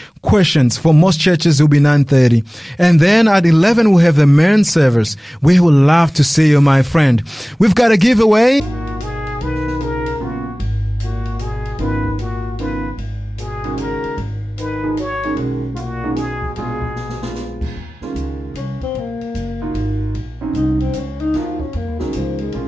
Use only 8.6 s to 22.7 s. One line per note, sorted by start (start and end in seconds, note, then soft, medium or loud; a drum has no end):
8.60 9.37 G#1 medium
8.60 9.02 A#2 medium
8.60 9.32 F#3 medium
8.60 9.32 A#3 medium
8.60 9.32 D#4 medium
8.60 9.32 G#4 medium
8.60 hi-hat pedal medium
8.60 ride medium
8.65 9.05 F#4 medium
8.87 ride soft
9.00 9.42 B2 medium
9.00 9.44 G#4 medium
9.00 hi-hat pedal medium
9.00 ride medium
9.27 ride soft
9.41 10.17 B1 medium
9.41 9.84 D#3 medium
9.41 9.84 B4 loud
9.41 ride medium
9.55 snare soft
9.67 snare soft
9.80 10.23 C#3 medium
9.80 10.03 F3 medium
9.80 10.04 A#3 medium
9.80 10.04 D#4 soft
9.80 10.04 G#4 medium
9.80 10.25 A#4 loud
9.80 hi-hat pedal soft
9.80 ride medium
10.06 ride medium
10.20 10.57 A#1 medium
10.20 10.54 A#2 medium
10.20 10.43 C#3 medium
10.20 10.44 F#3 medium
10.20 10.43 B3 medium
10.20 10.44 F4 medium
10.20 10.55 F#4 medium
10.60 11.75 G#1 medium
10.60 ride medium
11.00 11.41 A#2 medium
11.00 11.43 F#4 medium
11.00 hi-hat pedal medium
11.00 ride medium
11.25 ride soft
11.39 11.78 B2 medium
11.39 11.80 G#4 medium
11.39 hi-hat pedal medium
11.39 ride medium
11.65 ride soft
11.79 12.94 G#1 medium
11.79 12.03 C#3 medium
11.79 12.16 D#3 medium
11.79 12.03 F#3 medium
11.79 12.03 B3 medium
11.79 12.03 F4 medium
11.79 12.17 B4 loud
11.79 ride medium
12.05 kick soft
12.18 12.56 A#2 medium
12.18 12.56 F#4 medium
12.18 hi-hat pedal medium
12.18 ride medium
12.58 12.83 C#3 medium
12.58 12.89 D#3 medium
12.58 12.83 F#3 medium
12.58 12.83 B3 medium
12.58 12.83 F4 medium
12.58 12.90 B4 medium
12.58 ride medium
12.97 13.99 G#1 medium
12.97 ride medium
13.38 13.79 B2 medium
13.38 13.82 G#4 medium
13.38 hi-hat pedal medium
13.38 ride medium
13.64 14.15 D#3 medium
13.64 14.15 G#3 medium
13.64 14.15 C#4 medium
13.64 14.15 F#4 medium
13.64 ride soft
13.77 14.17 C#3 medium
13.77 14.19 A#4 loud
13.77 hi-hat pedal medium
13.77 ride medium
14.04 muted upright bass stroke soft
14.04 ride soft
14.17 15.33 G#1 medium
14.17 ride medium
14.58 14.95 D#3 medium
14.58 14.95 B4 medium
14.58 hi-hat pedal medium
14.58 ride medium
14.83 14.96 F3 medium
14.83 14.96 A#3 medium
14.83 14.96 D#4 medium
14.83 14.96 G#4 medium
14.97 15.35 F#3 medium
14.97 15.36 C#5 loud
14.97 hi-hat pedal medium
14.97 ride medium
15.23 15.35 D#3 medium
15.23 15.35 G#3 medium
15.23 15.36 C#4 medium
15.23 15.36 D#4 medium
15.23 ride soft
15.36 16.52 B1 medium
15.36 15.60 D#3 medium
15.36 15.60 G#3 medium
15.36 15.60 C#4 medium
15.36 15.60 F#4 medium
15.36 ride medium
15.73 15.79 G#2 medium
15.73 15.79 F4 medium
15.73 hi-hat pedal medium
15.73 ride medium
15.77 16.18 A#2 medium
15.77 16.18 F#4 loud
16.03 16.16 D#3 medium
16.03 16.15 G#3 medium
16.03 16.16 C#4 medium
16.03 16.16 D#4 medium
16.16 16.55 B2 medium
16.16 16.55 G#4 loud
16.16 snare soft
16.16 hi-hat pedal medium
16.16 ride medium
16.42 kick medium
16.55 17.58 A#1 medium
16.55 17.32 B2 medium
16.55 16.80 G#3 medium
16.55 16.80 B3 medium
16.55 16.80 D4 medium
16.55 16.80 F4 medium
16.55 17.31 G#4 medium
16.55 ride medium
16.82 kick soft
16.96 snare soft
17.09 snare medium
17.22 17.73 G#3 medium
17.22 17.73 B3 medium
17.22 17.73 D4 medium
17.22 17.73 F4 medium
17.22 snare medium
17.35 snare medium
17.35 hi-hat pedal medium
17.61 17.74 A#2 medium
17.61 kick medium
17.61 crash medium
17.76 18.00 D#2 medium
18.01 18.53 D#3 medium
18.01 18.53 G#3 medium
18.01 18.53 C#4 medium
18.01 18.53 F4 medium
18.01 muted upright bass stroke soft
18.01 snare soft
18.14 18.53 C#2 medium
18.14 hi-hat pedal soft
18.14 ride medium
18.54 18.79 C2 medium
18.54 18.80 C#4 medium
18.54 hi-hat pedal medium
18.54 ride medium
18.81 19.00 C4 medium
18.81 muted upright bass stroke soft
18.81 kick soft
18.81 ride soft
18.94 19.19 A#1 medium
18.94 ride soft
18.99 19.77 A#3 medium
19.21 muted upright bass stroke soft
19.21 ride soft
19.34 19.73 F#1 medium
19.34 hi-hat pedal medium
19.34 ride medium
19.62 20.12 A#3 medium
19.62 20.13 D#4 medium
19.62 20.13 F4 medium
19.62 20.13 F#4 medium
19.74 20.13 G#1 medium
19.74 ride medium
20.14 20.53 A#1 medium
20.14 ride medium
20.41 20.92 F#3 medium
20.41 20.92 C4 medium
20.41 20.92 C#4 medium
20.41 20.92 D#4 medium
20.53 20.93 C2 medium
20.53 20.81 D#4 medium
20.53 hi-hat pedal medium
20.53 ride medium
20.80 20.99 C4 medium
20.80 ride soft
20.93 21.33 C#2 medium
20.93 hi-hat pedal medium
20.93 ride medium
20.98 21.22 C#4 medium
21.20 21.39 D#4 loud
21.20 ride soft
21.34 21.73 D#2 medium
21.34 21.58 F3 medium
21.34 21.58 A#3 medium
21.34 21.58 D#4 medium
21.34 21.62 F4 medium
21.34 21.58 F#4 medium
21.34 snare soft
21.34 ride medium
21.60 21.77 C#4 medium
21.60 kick soft
21.73 21.88 F2 medium
21.73 21.98 A#3 medium
21.73 ride medium
21.88 22.00 D#2 medium
21.99 22.13 C#2 medium
21.99 22.51 D#3 medium
21.99 22.17 F#3 medium
21.99 22.51 G#3 medium
21.99 22.51 C#4 medium
21.99 22.52 D#4 medium
21.99 snare soft
22.13 22.53 C#2 medium
22.13 22.42 F3 medium
22.13 hi-hat pedal medium
22.13 ride medium
22.39 22.68 G#3 medium
22.39 ride soft
22.52 22.68 A#1 medium
22.52 22.68 D#3 medium
22.52 22.68 G#3 medium
22.52 22.68 C#4 medium
22.52 22.68 F4 medium
22.52 ride medium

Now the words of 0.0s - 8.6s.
questions. For most churches, it will be 9:30, and then at 11 we have the main service. We would love to see you, my friend. We've got a giveaway.